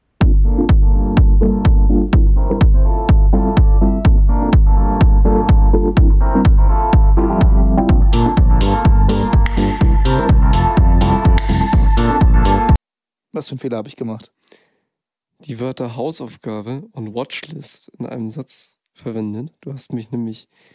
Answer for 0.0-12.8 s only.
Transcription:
0.20 A#3 C4 D4 F4 A4, kick
0.34 muted clean electric guitar stroke
0.45 A#3 D4 A4
0.58 A#3 C4 D4 F4 A4
0.69 kick
0.82 A#3 D4 A4
0.93 G2 A#3 F4 A4
1.17 kick
1.41 G2 G3 A#3 D4 F4 A4
1.65 kick
1.89 G3 A#3 D4 F4 A4
2.13 G3 C4 D4 E4 A#4, kick
2.26 muted clean electric guitar stroke
2.36 C4 E4 A#4
2.50 G3 C4 D4 E4 A#4
2.61 kick
2.74 C4 E4 C5
2.85 E4 F4 A4
3.09 kick
3.33 G3 C4 E4 F4 A4
3.57 kick
3.81 G3 C4 E4 F4 A4 E5
4.05 A#3 C4 D4 F4 A4, kick
4.18 muted clean electric guitar stroke
4.29 A#3 D4 A#4
4.42 A#3 C4 D4 F4 A4
4.53 kick
4.66 A#3 D4 A4
4.77 G2 A#3 F4 A4
5.01 kick
5.25 G2 G3 A#3 D4 F4 A4
5.49 kick
5.73 G3 A#3 D4 F4 A4
5.97 G3 C4 D4 E4 A#4, kick
6.10 muted clean electric guitar stroke
6.21 C4 E4 A#4
6.34 G3 C4 D4 E4 A#4
6.45 kick
6.58 C4 E4 A#4
6.69 E4 F4 A4
6.93 kick
7.17 G3 C4 E4 F4 G4 A4
7.30 F3 G3 C4 A4 E5
7.41 kick
7.77 G3 C4 E4 F4 G4
7.88 A#1 A#3 C4 D4 F4 A4 A5, kick
8.02 muted clean electric guitar stroke
8.12 A#2 A#3 D4 A4, open hi-hat
8.26 A#3 C4 D4 F4 A4
8.37 A#1, kick
8.50 A#3 D4 A4
8.61 G2 A#3 F4 A4, open hi-hat
8.85 G1, kick
9.09 G2 G3 A#3 D4 F4 A4 A#4, open hi-hat
9.23 muted fingered electric bass stroke
9.33 G1, kick
9.46 finger snap
9.57 G2 G3 A#3 D4 F4 A4, open hi-hat
9.81 C2 G3 C4 D4 E4 A#4, kick
9.94 muted clean electric guitar stroke
10.05 C3 C4 E4 A#4, open hi-hat
10.18 G3 C4 D4 E4 A#4, muted fingered electric bass stroke
10.29 C2, kick
10.42 C4 E4 A#4
10.53 F1 E4 F4 A4, open hi-hat
10.77 F2, kick
11.01 F1 G3 C4 E4 F4 A4, open hi-hat
11.14 muted fingered electric bass stroke
11.25 F2, kick
11.38 finger snap
11.48 F1 G3 C4 E4 F4 A4, open hi-hat
11.73 A#1 A#3 C4 D4 F4 A4, kick
11.86 muted clean electric guitar stroke
11.97 A#2 A#3 D4 A4, open hi-hat
12.09 A#3 C4 D4 F4 A4
12.21 A#1, kick
12.34 A#3 D4 A4
12.45 G2 A#3 F4 A4, open hi-hat
12.69 G1, kick

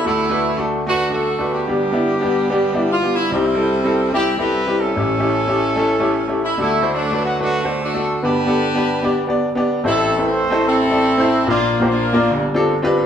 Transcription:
0.04 D2 D3 A3 D4 E4 F#4 A4
0.29 A3 D4 F#4 B4
0.57 A3 D4 F#4 A4
0.86 A3 D4 F#4 B4
1.10 A3 D4 F#4 A4
1.39 A3 D4 F#4 B4
1.52 B3 D4 G4
1.67 G1 G2 G3 B3 D4 G4
1.91 G3 B3 D4 E4
2.21 G3 B3 D4 G4
2.50 G3 B3 D4 G4
2.73 G3 B3 D4 E4
2.92 F4
3.02 G3 B3 D4 G4
3.15 E4
3.30 C2 C3 G3 C4 E4 G4
3.55 G3 C4 E4 A4
3.84 G3 C4 E4 A4
4.12 G3 C4 E4 G4
4.37 G3 C4 E4 G4 A4 B4
4.66 G3 C4 E4 G4
4.79 C#4 E4 A4
4.96 A1 A2 A3 C#4 E4 G4
5.18 A3 C#4 E4 G4
5.47 A3 C#4 E4 G4
5.76 A3 C#4 E4 A4
6.00 A3 C#4 E4 G4
6.28 A3 C#4 E4 G4
6.44 E4
6.58 D2 D3 A3 D4 E4 F#4 A4
6.81 A3 D4 F#4 C5
6.93 F#3 A3 D4
7.11 A3 D4 F#4 B4
7.25 F#4
7.40 A3 D4 F#4 B4
7.63 A3 D4 F#4 C5
7.82 D4 F#4 A4
7.93 A3 D4 F#4 A4
8.23 G1 G2 B3 D4 G4 B4
8.46 B3 D4 G4 A4
8.74 B3 D4 G4 B4
9.03 B3 D4 G4 D5
9.27 B3 D4 G4 D5
9.55 B3 D4 G4 D5
9.84 A1 A2 A3 C4 E4 A4 C5
9.88 A4
10.17 A3 C4 E4 A4 B4
10.27 E4 A4 C5
10.50 A3 C4 E4 A4 C5
10.68 C4 E4 A4
10.90 A3 C4 E4 A4 D5
11.18 A3 C4 E4 A4 C5
11.47 A#1 A#2 A#3 D4 F4 A#4 D5
11.80 A#3 D4 F4 G4 A#4 C5
11.89 A#3 D4 F4
12.13 A#3 D4 F4 A#4 D5
12.31 G1 G2
12.54 C4 D4 F4 G4 A4
12.82 C4 D4 F4 G4 B4

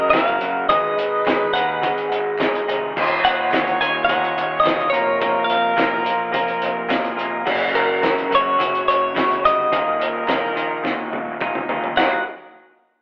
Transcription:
Already playing: F#1 F#2 C#3 F#3 A#4
0.10 F#1 F#2 C#3 F#3 F5, kick, clap, closed hi-hat
0.15 snare
0.28 closed hi-hat
0.40 F#1 F#2 C#3 F#3, closed hi-hat
0.68 G#1 G#2 D#3 G#3 B4 D#5, kick, closed hi-hat
0.97 G#1, closed hi-hat
1.26 G#1 G#2 D#3 G#3, kick, snare, clap, closed hi-hat
1.54 D#2 G#2 D#3 G#3 F#5, closed hi-hat
1.82 G#1 G#2 D#3 G#3, kick, clap, closed hi-hat
1.98 closed hi-hat
2.11 G#1, closed hi-hat
2.38 G#1 G#2 D#3 G#3, kick, snare, clap, closed hi-hat
2.55 closed hi-hat
2.68 F1 G#2 D#3 G#3, closed hi-hat
2.94 D#1 D#2 A#2 D#3 C#5, kick, crash
3.24 D#1 F#5, closed hi-hat
3.52 D#1 D#2 A#2 D#3, kick, snare, clap, closed hi-hat
3.67 closed hi-hat
3.80 D#1 D#2 A#2 D#3 G#5, closed hi-hat
4.05 F#5
4.09 D#1 D#2 A#2 D#3, kick, closed hi-hat
4.24 closed hi-hat
4.37 D#1, closed hi-hat
4.60 D#5
4.64 E1 D#2 A#2 D#3, kick, snare, clap, closed hi-hat
4.80 closed hi-hat
4.90 F1 A#2 F3 A#3 A#4 C#5
4.94 closed hi-hat
5.20 F1 A#2 F3 A#3, kick, closed hi-hat
5.44 F5
5.49 F1, closed hi-hat
5.76 F1 A#2 F3 A#3, kick, snare, clap, closed hi-hat
6.04 B1 A#2 F3 A#3, closed hi-hat
6.32 F1 A#2 F3 A#3 A#4, kick, closed hi-hat
6.48 closed hi-hat
6.62 F1, closed hi-hat
6.89 F1 A#2 F3 A#3 G#4, kick, snare, clap, closed hi-hat
7.05 closed hi-hat
7.16 F1 A#2 F3 A#3, closed hi-hat
7.45 F#1 F#2 C#3 F#3 F#4, kick, crash
7.74 F#1 A#4, closed hi-hat
8.02 F#1 F#2 C#3 F#3, kick, snare, clap, closed hi-hat
8.18 closed hi-hat
8.30 F#1 F#2 C#3 F#3, closed hi-hat
8.35 C#5
8.58 F#1 F#2 C#3 F#3, kick, closed hi-hat
8.75 closed hi-hat
8.87 F#1 C#5, closed hi-hat
9.14 F#1 F#2 C#3 F#3, kick, snare, clap, closed hi-hat
9.31 closed hi-hat
9.43 F1 F#2 C#3 F#3 D#5, closed hi-hat
9.72 D#1 D#2 A#2 D#3 A#4, kick, closed hi-hat
9.99 D#1, closed hi-hat
10.27 D#1 D#2 A#2 D#3, kick, snare, clap, closed hi-hat
10.55 A#1 D#2 A#2 D#3, closed hi-hat
10.84 D#1 D#2 A#2 D#3 F#4, kick, snare, clap
11.11 D#1, high tom
11.40 D#1 D#2 A#2 D#3, kick, clap, mid tom
11.55 mid tom
11.68 D#1 D#2 A#2 D#3, floor tom
11.84 floor tom
11.96 D#1 D#2 A#2 D#3 F#3 A#3 D#4 F#4 F#5, snare, clap, crash

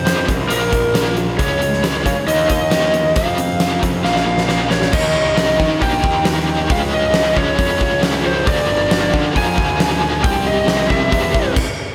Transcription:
Already playing: F2 C5
0.05 F2 C3 F3, snare, closed hi-hat
0.27 C2 F2 C3, kick, closed hi-hat
0.49 A#1 A#2 F3 A#3 A#4, closed hi-hat
0.72 A#1 A#2 F3, kick, closed hi-hat
0.94 A#2 F3 A#3, snare, closed hi-hat
1.06 snare
1.17 A#2 F3, closed hi-hat
1.38 C#2 C#3 G#3 C#4 C#5, kick, closed hi-hat
1.61 C#3 G#3, closed hi-hat
1.73 snare
1.83 C#3 G#3 C#4, snare, closed hi-hat
2.06 C#3 G#3, kick, closed hi-hat
2.27 D#2 D#3 A#3 D#4 D#5, closed hi-hat
2.49 D#2 D#3 A#3 D#5, kick, closed hi-hat
2.70 D#3 A#3 D#4, snare, closed hi-hat
2.93 D#3 A#3, closed hi-hat
3.16 F2 C3 F3 F5, kick, closed hi-hat
3.38 F2 C3, closed hi-hat
3.60 F2 C3 F3, snare, closed hi-hat
3.83 F2 C3, kick, closed hi-hat
4.04 A#1 A#2 F3 A#3 F5, snare
4.16 snare
4.26 A#1 A#2 F3
4.38 snare
4.48 A#2 F3 A#3, snare
4.70 A#2 F3 C#5, snare
4.82 snare
4.92 D#2 D#3 A#3 D#4 D#5, kick, crash
5.15 C2
5.37 D#3 A#3 D#4, snare, open hi-hat
5.59 D#3 A#3 D#4, kick, snare
5.81 A#1 D#3 A#3 D#4 G5, kick, open hi-hat
6.04 D#2, kick
6.24 D#3 A#3 D#4, snare, open hi-hat
6.48 D#3 A#3 D#4
6.70 C#2 C#3 G#3 C#4 F5, kick, open hi-hat
6.94 D#5
7.14 C#3 G#3 C#4, snare, open hi-hat
7.35 C#2 C#3 G#3 C#4 C#5, kick
7.57 F2 C#3 G#3 C#4, kick, open hi-hat
7.81 C#2, kick
8.02 C#3 G#3 C#4, snare, open hi-hat
8.24 C#3 G#3 C#4 C5
8.46 D2 A#2 F3 A#3 D5, kick, open hi-hat
8.69 G1
8.91 A#2 F3 A#3, snare, open hi-hat
9.13 A#2 D3 F3 A#3, kick
9.35 F2 A#2 F3 A#3 G#5, kick, open hi-hat
9.58 D2, kick
9.79 A#2 F3 A#3, snare, open hi-hat
9.92 snare
10.01 A#2 F3 A#3
10.22 C2 C3 G3 C4 G5, kick, open hi-hat
10.47 D#5
10.67 C3 G3 C4, snare, open hi-hat
10.89 C2 C3 G3 C4 E5, kick, snare
11.11 E2 C3 G3 C4, kick, open hi-hat
11.34 C2, kick
11.56 kick, crash

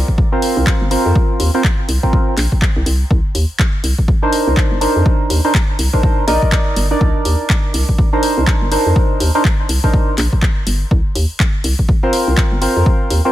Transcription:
Already playing: C4 F4 A#4 D5
0.08 kick
0.18 kick
0.32 C4 F4 A#4 C5
0.42 open hi-hat
0.57 C2
0.67 kick, clap
0.81 G1
0.91 C4 F4 A#4 C5, open hi-hat
1.06 F2
1.16 kick
1.40 D#2, open hi-hat
1.54 C4 F4 A#4 C5
1.64 kick, clap
1.89 C2, open hi-hat
2.03 C4 F4 A#4 C5, kick
2.13 kick
2.37 A#1, clap, open hi-hat
2.52 kick
2.62 kick, clap
2.76 C2
2.86 C2, open hi-hat
3.11 C2, kick
3.35 D#2, open hi-hat
3.59 kick, clap
3.84 C2, open hi-hat
3.98 kick
4.08 kick
4.22 D4 D#4 A#4 C5
4.33 open hi-hat
4.47 C2
4.57 kick, clap
4.72 G1
4.81 D4 D#4 A#4 C5, open hi-hat
4.96 F2
5.06 kick
5.30 D#2, open hi-hat
5.45 D4 D#4 A#4 C5
5.55 kick, clap
5.79 C2, open hi-hat
5.93 D4 D#4 A#4 C5, kick
6.03 kick
6.27 A#1 D#4 A#4 D5 D#5, open hi-hat
6.42 kick
6.52 kick, clap
6.76 G1, open hi-hat
6.91 D4 D#4 A#4 D5
7.01 C2, kick
7.25 D#2, open hi-hat
7.50 kick, clap
7.74 C2, open hi-hat
7.89 kick
7.99 kick
8.13 D4 D#4 A#4 C5
8.23 open hi-hat
8.38 C2
8.47 kick, clap
8.62 G1
8.71 D4 D#4 A#4 C5, open hi-hat
8.86 F2
8.96 kick
9.20 D#2, open hi-hat
9.35 D4 D#4 A#4 C5
9.45 kick, clap
9.69 C2, open hi-hat
9.84 D4 D#4 A#4 C5, kick
9.94 kick
10.18 A#1, clap, open hi-hat
10.33 kick
10.42 kick, clap
10.67 G1, open hi-hat
10.91 C2, kick
11.15 D#2, open hi-hat
11.40 kick, clap
11.64 C2, open hi-hat
11.79 kick
11.89 kick
12.03 C4 F4 A#4 C5
12.13 open hi-hat
12.28 C2
12.37 kick, clap
12.52 G1
12.61 C4 F4 A#4 C5, open hi-hat
12.76 F2
12.86 kick
13.10 D#2, open hi-hat
13.25 C4 F4 A#4 C5

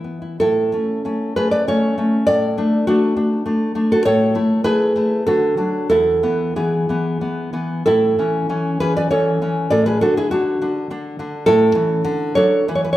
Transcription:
Already playing: E3 E4
0.04 B3
0.22 E4
0.40 A2 E4 A4
0.72 A3 C#4
1.05 A3 C#4
1.36 A3 C#4 G#4 B4
1.51 B4 D5
1.68 A3 C#4 A4 C#5
1.98 A3 C#4
2.27 A2 A4 D5
2.58 A3 D4
2.87 A3 D4 F#4
3.16 A3 D4
3.46 A3 D4
3.75 A3 D4
3.92 F#4 A4
4.05 A2 A4 C#5
4.35 A3 E4
4.64 A3 E4 G#4 B4
4.96 A3 E4
5.27 D3 F#4 A4
5.57 F#3 D4
5.90 E2 E4 A4
6.23 E3 B3
6.56 E3 B3 E4 G#4
6.89 E3 B3
7.21 E3 B3
7.53 E3 B3
7.86 A2 E4 A4
8.19 E3 C#4
8.49 E3 C#4
8.80 E3 C#4 G#4 B4
8.97 B4 D5
9.11 E3 C#4 A4 C#5
9.42 E3 C#4
9.70 A2 A4 D5
9.86 G#4 B4
10.01 D3 D4 F#4 A4
10.17 E4 G#4
10.31 D3 D4 F#4
10.62 D3 D4
10.90 D3 D4
11.19 D3 D4
11.46 A2 E4 A4
11.75 E3 C#4
12.04 D3
12.35 F#3 D4 A4 C#5
12.68 E3 B4
12.75 C#5
12.84 B4
12.93 C#5

